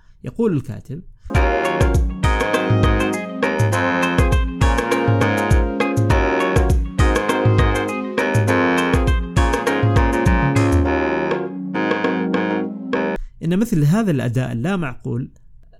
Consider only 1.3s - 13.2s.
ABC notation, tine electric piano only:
X:1
M:4/4
L:1/16
Q:"Swing 16ths" 1/4=101
K:Ebdor
V:1 name="Tine electric piano"
[DFGB]3 [DFGB] z2 [CEGB] z [CEGB]3 [CEGB] z4 | [CFAc]3 [CFAc] z2 [DFAc] z [DFAc]3 [DFAc]3 [DFAc]2 | [DFGB]3 [DFGB] z2 [CEGB] z [CEGB]3 [CEGB] z4 | [CFAc]3 [CFAc] z2 [DFAc] z [DFAc]3 [DFAc]3 [DFAc]2 |
[DFGB]3 [DFGB] z2 [CEGB] z [CEGB]3 [CEGB] z4 |]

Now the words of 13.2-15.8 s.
إن مثل هذا الأداء اللا معقول